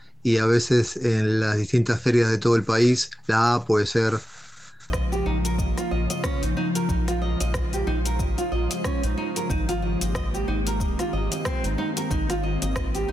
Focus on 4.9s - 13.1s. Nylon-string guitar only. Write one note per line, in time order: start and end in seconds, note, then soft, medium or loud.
4.93 5.04 D#5 medium
5.12 5.25 G4 medium
5.26 5.37 D#4 medium
5.45 5.53 A#4 loud
5.58 5.76 D#5 medium
5.77 5.90 F4 loud
5.91 6.09 D#5 medium
6.10 6.23 D#5 medium
6.24 6.41 C#4 loud
6.43 6.55 D#4 medium
6.57 6.67 D#4 medium
6.75 6.83 A#4 loud
6.89 7.06 D#4 medium
7.08 7.20 F4 medium
7.22 7.39 D#5 medium
7.40 7.53 D#5 medium
7.54 7.65 D#5 medium
7.73 7.86 G4 medium
7.87 7.98 D#4 loud
8.06 8.14 A#4 loud
8.19 8.36 D#5 medium
8.38 8.51 F4 medium
8.52 8.70 D#5 medium
8.71 8.84 D#5 medium
8.85 9.02 C#4 medium
9.04 9.16 D#4 medium
9.17 9.28 D#4 medium
9.36 9.44 A#4 medium
9.50 9.67 D#4 loud
9.69 9.81 F4 loud
9.82 10.00 D#5 medium
10.01 10.14 D#5 medium
10.15 10.26 D#5 medium
10.34 10.47 G4 medium
10.48 10.59 D#4 loud
10.67 10.75 A#4 loud
10.81 10.98 D#5 medium
10.99 11.12 F4 medium
11.13 11.31 D#5 medium
11.32 11.45 D#5 medium
11.46 11.63 C4 loud
11.65 11.77 D#4 medium
11.78 11.89 D#4 loud
11.97 12.05 A#4 loud
12.11 12.28 D#4 loud
12.30 12.42 F4 loud
12.43 12.61 D#5 medium
12.62 12.75 D#5 medium
12.76 12.87 D#5 medium
12.95 13.08 G4 medium
13.08 13.12 D#4 loud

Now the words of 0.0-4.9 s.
y a veces en las distintas ferias de todo el país la A puede ser